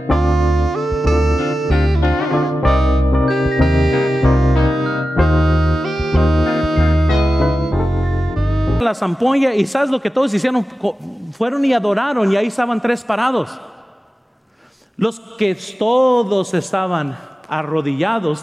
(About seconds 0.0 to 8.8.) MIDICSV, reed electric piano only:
0, 0, Header, 1, 2, 480
1, 0, Start_track
1, 0, Tempo, 634921
1, 79, Time_signature, 4, 2, 24, 8
1, 6654, End_track
2, 0, Start_track
2, 0, Title_t, "Reed electric piano"
2, 0, Program_c, 0, 4
2, 0, Control_c, 0, 64, 127
2, 0, Note_on_c, 0, 48, 73
2, 0, Note_on_c, 0, 60, 64
2, 0, Note_on_c, 0, 63, 66
2, 0, Note_on_c, 0, 70, 69
2, 0, Note_on_c, 0, 72, 80
2, 0, Note_on_c, 0, 76, 65
2, 0, Note_on_c, 0, 77, 79
2, 68, Note_on_c, 0, 50, 94
2, 72, Note_off_c, 0, 60, 0
2, 72, Note_on_c, 0, 60, 90
2, 77, Note_on_c, 0, 65, 83
2, 81, Note_on_c, 0, 69, 85
2, 84, Note_on_c, 0, 74, 104
2, 88, Note_off_c, 0, 63, 0
2, 88, Control_c, 0, 64, 0
2, 89, Note_off_c, 0, 76, 0
2, 91, Note_off_c, 0, 70, 0
2, 92, Note_off_c, 0, 48, 0
2, 94, Note_off_c, 0, 77, 0
2, 95, Note_off_c, 0, 72, 0
2, 211, Control_c, 0, 64, 127
2, 712, Note_off_c, 0, 50, 0
2, 715, Note_off_c, 0, 60, 0
2, 717, Note_off_c, 0, 65, 0
2, 719, Note_off_c, 0, 69, 0
2, 721, Note_off_c, 0, 74, 0
2, 788, Note_on_c, 0, 50, 71
2, 794, Note_on_c, 0, 60, 62
2, 798, Note_on_c, 0, 64, 50
2, 799, Note_on_c, 0, 69, 65
2, 805, Note_on_c, 0, 74, 76
2, 843, Note_on_c, 0, 65, 66
2, 851, Note_off_c, 0, 64, 0
2, 1645, Note_off_c, 0, 50, 0
2, 1648, Note_off_c, 0, 60, 0
2, 1650, Note_off_c, 0, 69, 0
2, 1653, Note_off_c, 0, 74, 0
2, 1672, Note_off_c, 0, 65, 0
2, 1749, Note_on_c, 0, 50, 74
2, 1753, Note_on_c, 0, 60, 68
2, 1758, Note_on_c, 0, 65, 67
2, 1760, Note_on_c, 0, 69, 71
2, 1765, Note_on_c, 0, 74, 80
2, 1967, Note_off_c, 0, 50, 0
2, 1968, Note_off_c, 0, 60, 0
2, 1971, Note_off_c, 0, 65, 0
2, 1972, Note_off_c, 0, 69, 0
2, 1975, Note_off_c, 0, 74, 0
2, 1984, Note_on_c, 0, 48, 100
2, 1990, Note_on_c, 0, 60, 89
2, 1992, Note_on_c, 0, 63, 85
2, 2001, Note_on_c, 0, 70, 85
2, 2003, Note_on_c, 0, 74, 103
2, 2009, Control_c, 0, 64, 0
2, 2132, Control_c, 0, 64, 127
2, 2313, Note_off_c, 0, 48, 0
2, 2316, Note_off_c, 0, 60, 0
2, 2317, Note_off_c, 0, 63, 0
2, 2322, Note_off_c, 0, 70, 0
2, 2322, Note_off_c, 0, 74, 0
2, 2360, Note_on_c, 0, 48, 71
2, 2367, Note_on_c, 0, 60, 63
2, 2370, Note_on_c, 0, 63, 60
2, 2373, Note_on_c, 0, 70, 63
2, 2379, Note_on_c, 0, 74, 73
2, 2673, Note_off_c, 0, 48, 0
2, 2677, Note_off_c, 0, 60, 0
2, 2678, Note_off_c, 0, 63, 0
2, 2680, Note_off_c, 0, 70, 0
2, 2683, Note_off_c, 0, 74, 0
2, 2713, Note_on_c, 0, 48, 79
2, 2720, Note_on_c, 0, 60, 68
2, 2720, Note_on_c, 0, 63, 69
2, 2729, Note_on_c, 0, 70, 68
2, 2730, Note_on_c, 0, 75, 85
2, 3141, Note_off_c, 0, 48, 0
2, 3144, Note_off_c, 0, 60, 0
2, 3144, Note_off_c, 0, 63, 0
2, 3149, Note_off_c, 0, 70, 0
2, 3149, Note_off_c, 0, 75, 0
2, 3193, Note_on_c, 0, 48, 78
2, 3198, Note_on_c, 0, 60, 74
2, 3201, Note_on_c, 0, 63, 68
2, 3208, Note_on_c, 0, 70, 70
2, 3210, Note_on_c, 0, 74, 82
2, 3834, Note_off_c, 0, 48, 0
2, 3836, Note_off_c, 0, 60, 0
2, 3838, Note_off_c, 0, 63, 0
2, 3841, Note_off_c, 0, 70, 0
2, 3842, Note_off_c, 0, 74, 0
2, 3904, Note_on_c, 0, 51, 96
2, 3910, Note_on_c, 0, 58, 87
2, 3915, Note_on_c, 0, 65, 92
2, 3921, Note_on_c, 0, 67, 85
2, 3924, Note_on_c, 0, 72, 107
2, 3925, Control_c, 0, 64, 0
2, 4041, Control_c, 0, 64, 127
2, 4549, Note_off_c, 0, 51, 0
2, 4552, Note_off_c, 0, 58, 0
2, 4555, Note_off_c, 0, 65, 0
2, 4558, Note_off_c, 0, 67, 0
2, 4559, Note_off_c, 0, 72, 0
2, 4630, Note_on_c, 0, 51, 68
2, 4633, Note_on_c, 0, 58, 65
2, 4638, Note_on_c, 0, 65, 64
2, 4644, Note_on_c, 0, 67, 65
2, 4646, Note_on_c, 0, 72, 79
2, 5354, Note_off_c, 0, 51, 0
2, 5355, Note_off_c, 0, 58, 0
2, 5358, Note_off_c, 0, 65, 0
2, 5361, Note_off_c, 0, 67, 0
2, 5362, Note_off_c, 0, 72, 0
2, 5367, Control_c, 0, 64, 0
2, 5481, Control_c, 0, 64, 127
2, 5593, Note_on_c, 0, 49, 91
2, 5596, Note_on_c, 0, 56, 79
2, 5600, Note_on_c, 0, 63, 80
2, 5606, Note_on_c, 0, 71, 96
2, 5607, Note_on_c, 0, 64, 84
2, 5809, Note_off_c, 0, 49, 0
2, 5810, Note_off_c, 0, 56, 0
2, 5812, Note_off_c, 0, 63, 0
2, 5815, Note_off_c, 0, 71, 0
2, 5816, Note_off_c, 0, 64, 0
2, 5825, Note_on_c, 0, 53, 77
2, 5836, Note_on_c, 0, 60, 73
2, 5838, Note_on_c, 0, 63, 75
2, 5840, Note_on_c, 0, 67, 75
2, 5844, Note_on_c, 0, 68, 72
2, 5848, Control_c, 0, 64, 0
2, 5893, Note_on_c, 0, 69, 90
2, 5894, Note_off_c, 0, 68, 0
2, 5962, Control_c, 0, 64, 127
2, 6472, Note_off_c, 0, 53, 0
2, 6477, Note_off_c, 0, 60, 0
2, 6479, Note_off_c, 0, 63, 0
2, 6479, Note_off_c, 0, 67, 0
2, 6506, Note_off_c, 0, 69, 0
2, 6557, Note_on_c, 0, 53, 63
2, 6559, Note_on_c, 0, 60, 61
2, 6567, Note_on_c, 0, 63, 59
2, 6570, Note_on_c, 0, 67, 57
2, 6572, Note_on_c, 0, 68, 59
2, 6619, Note_off_c, 0, 68, 0
2, 6620, Note_on_c, 0, 69, 67
2, 6654, Note_off_c, 0, 53, 0
2, 6654, Note_off_c, 0, 60, 0
2, 6654, Note_off_c, 0, 63, 0
2, 6654, Note_off_c, 0, 67, 0
2, 6654, Note_off_c, 0, 69, 0
2, 6654, End_track
0, 0, End_of_file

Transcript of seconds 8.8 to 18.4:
la zampolla y sabes lo que todos hicieron, fueron y adoraron y ahí estaban tres parados. Los que todos estaban arrodillados